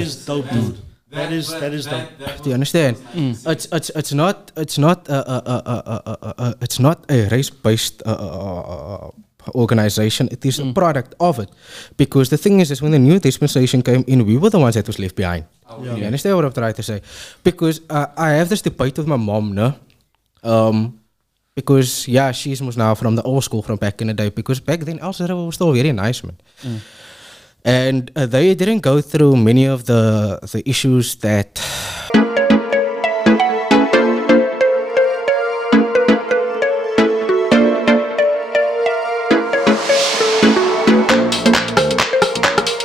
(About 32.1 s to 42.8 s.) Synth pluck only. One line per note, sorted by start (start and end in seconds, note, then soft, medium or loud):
32.37 32.54 C#5 medium
32.72 32.87 C#5 medium
33.04 33.21 E5 medium
33.40 33.54 F#5 medium
33.71 33.84 G#5 medium
33.93 34.11 C5 medium
34.29 34.44 C5 medium
34.61 34.78 C5 medium
34.97 35.11 C5 medium
35.28 35.45 C#5 medium
35.95 36.12 B4 medium
36.31 36.46 B4 medium
36.62 36.79 C#5 medium
36.98 37.13 A4 medium
37.29 37.42 F#4 medium
37.52 37.69 D5 loud
37.88 38.02 D5 medium
38.18 38.36 D5 medium
38.55 38.69 D5 loud
38.86 39.03 E5 medium
39.53 39.71 C#5 medium
39.89 40.04 C#5 medium
40.20 40.38 A4 medium
40.56 40.71 F#4 loud
40.88 41.00 F#4 medium
41.10 41.27 C5 loud
41.46 41.60 C5 medium
41.77 41.94 C5 medium
42.13 42.28 C5 medium
42.44 42.61 C#5 medium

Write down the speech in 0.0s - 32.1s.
is dope, dude. That is that is dope. Do you understand? It's it's it's not it's not uh, uh, uh, uh, uh, uh, uh, it's not a race-based uh, uh, uh, uh, organization. It is a product of it. Because the thing is, is when the new dispensation came in, we were the ones that was left behind. You understand what I'm trying to say? Because uh, I have this debate with my mom, no? Um, because yeah, she's was now from the old school from back in the day. Because back then, Elsa was still very nice, man and uh, they didn't go through many of the the issues that